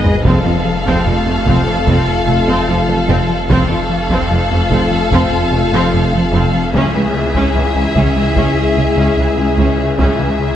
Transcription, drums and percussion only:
0.05 taiko low
0.25 taiko
0.86 taiko
1.47 taiko
1.87 taiko
3.50 taiko
4.10 taiko
4.71 taiko
5.12 taiko
6.74 taiko
7.35 taiko
7.95 taiko
8.36 taiko
9.98 taiko

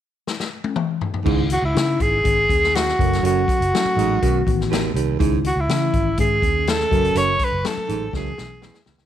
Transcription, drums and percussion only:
0.27 snare
0.40 snare
0.64 high tom
0.76 mid tom
1.01 floor tom
1.14 floor tom
1.26 kick, crash
1.50 closed hi-hat
1.76 snare, closed hi-hat
2.00 kick, closed hi-hat
2.25 kick, closed hi-hat
2.49 kick, closed hi-hat
2.64 snare
2.75 snare, closed hi-hat
2.88 snare
2.99 kick, closed hi-hat
3.13 snare, closed hi-hat
3.25 closed hi-hat
3.48 kick, closed hi-hat
3.62 closed hi-hat
3.75 snare, closed hi-hat
3.99 closed hi-hat
4.22 kick, closed hi-hat
4.47 kick, closed hi-hat
4.61 snare
4.73 snare, closed hi-hat
4.96 closed hi-hat
5.20 kick, closed hi-hat
5.45 closed hi-hat
5.69 snare, closed hi-hat
5.94 kick, closed hi-hat
6.18 kick, closed hi-hat
6.42 kick, closed hi-hat
6.67 snare, closed hi-hat
6.80 snare
6.91 kick, closed hi-hat
7.04 closed hi-hat
7.15 closed hi-hat
7.39 kick, closed hi-hat
7.65 snare, closed hi-hat
7.89 closed hi-hat
8.13 kick, snare
8.38 snare
8.62 snare
8.74 snare
8.86 snare
8.98 snare

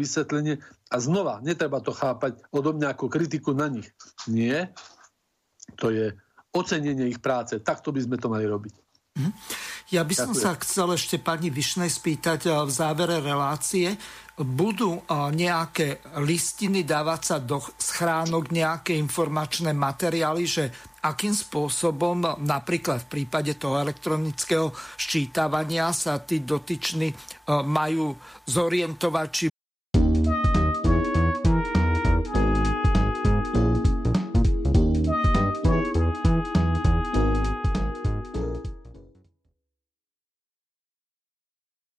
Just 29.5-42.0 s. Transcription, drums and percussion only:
29.94 kick, closed hi-hat
30.15 closed hi-hat
30.24 closed hi-hat
30.44 kick, closed hi-hat
30.55 snare, closed hi-hat
30.74 closed hi-hat
30.84 kick, closed hi-hat
31.05 closed hi-hat
31.15 closed hi-hat
31.35 closed hi-hat
31.45 kick, closed hi-hat
31.65 closed hi-hat
31.75 snare, closed hi-hat
31.95 closed hi-hat
32.05 kick, closed hi-hat
32.25 closed hi-hat
32.35 closed hi-hat
32.55 closed hi-hat
32.65 closed hi-hat
32.84 kick, closed hi-hat
32.95 snare, closed hi-hat
33.15 closed hi-hat
33.25 kick, closed hi-hat
33.45 closed hi-hat
33.55 closed hi-hat
33.75 closed hi-hat
33.85 kick, closed hi-hat
34.05 closed hi-hat
34.15 snare, closed hi-hat
34.35 kick, closed hi-hat
34.45 kick, closed hi-hat
34.65 closed hi-hat
34.74 kick, closed hi-hat
34.95 closed hi-hat
35.04 closed hi-hat
35.24 kick, closed hi-hat
35.35 snare, closed hi-hat
35.55 closed hi-hat
35.64 kick, closed hi-hat
35.85 closed hi-hat
35.94 closed hi-hat
36.15 closed hi-hat
36.25 kick, closed hi-hat
36.45 closed hi-hat
36.55 snare, closed hi-hat
36.75 closed hi-hat
36.85 kick, closed hi-hat
37.05 closed hi-hat
37.14 closed hi-hat
37.35 closed hi-hat
37.44 closed hi-hat
37.64 kick, closed hi-hat
37.75 snare, closed hi-hat
37.95 closed hi-hat
38.05 kick, closed hi-hat
38.25 closed hi-hat
38.34 snare, closed hi-hat
38.55 closed hi-hat
38.65 kick, closed hi-hat
38.85 closed hi-hat
38.95 closed hi-hat, high tom
39.15 closed hi-hat
39.24 closed hi-hat, mid tom
39.45 closed hi-hat, floor tom

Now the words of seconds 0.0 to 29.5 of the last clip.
vysvetlenie a znova, netreba to chápať odo mňa ako kritiku na nich. Nie, to je ocenenie ich práce. Takto by sme to mali robiť. Mhm. Ja by som Ďakujem. sa chcel ešte pani Višnej spýtať eh, v závere relácie. Budú eh, nejaké listiny dávať sa do schránok, nejaké informačné materiály, že akým spôsobom napríklad v prípade toho elektronického ščítavania sa tí dotyční majú zorientovať, či